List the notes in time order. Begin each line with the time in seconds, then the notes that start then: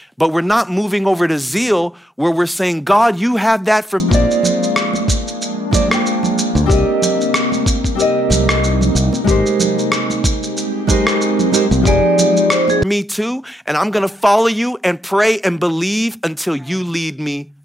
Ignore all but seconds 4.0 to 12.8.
4.08 A#1 G#3 A#3 D4 F4 G#4, kick
4.13 C5 D5, shaker
4.31 shaker
4.43 low conga, shaker
4.63 shaker
4.76 cross-stick, shaker
4.94 high conga, shaker
5.08 kick, shaker
5.28 shaker
5.42 shaker
5.71 A#3 F4 G#4 C5 D5, kick, high conga, low conga, shaker
5.88 A#3 F4 G#4, cross-stick
5.92 C5 G5, shaker
6.06 shaker
6.23 low conga, shaker
6.38 shaker
6.55 D2, high conga, shaker
6.66 C2 C3 G3 C4 D#4 G4 A#4, kick
6.71 D5 D#5, shaker
7.02 low conga, shaker
7.21 shaker
7.34 cross-stick, shaker
7.52 high conga, shaker
7.66 kick, shaker
7.84 kick, shaker
7.95 C4 G4 A#4
8.00 D5 D#5, shaker
8.30 C2, high conga, low conga, shaker
8.49 cross-stick, shaker
8.64 shaker
8.81 low conga, shaker
8.95 C2, shaker
9.13 high conga, shaker
9.24 G#1 G#3 C4 D#4 G4, kick, shaker
9.29 A#4 C5
9.46 shaker
9.60 low conga, shaker
9.79 shaker
9.92 cross-stick, shaker
10.10 high conga, shaker
10.24 kick, shaker
10.43 shaker
10.57 shaker
10.87 G#3 D#4 G4 A#4 C5, kick, high conga, low conga, shaker
11.07 cross-stick, shaker
11.21 shaker
11.39 low conga, shaker
11.52 G#3 D#4 G4 A#4 C5, shaker
11.71 C2, high conga, shaker
11.82 F1 F3 G#3 C4 D#4 F4 G4, kick
11.86 D#4 G#4 D5, shaker
12.19 low conga, shaker
12.37 shaker
12.50 C5, cross-stick, shaker
12.68 G#4, muted conga, high conga, shaker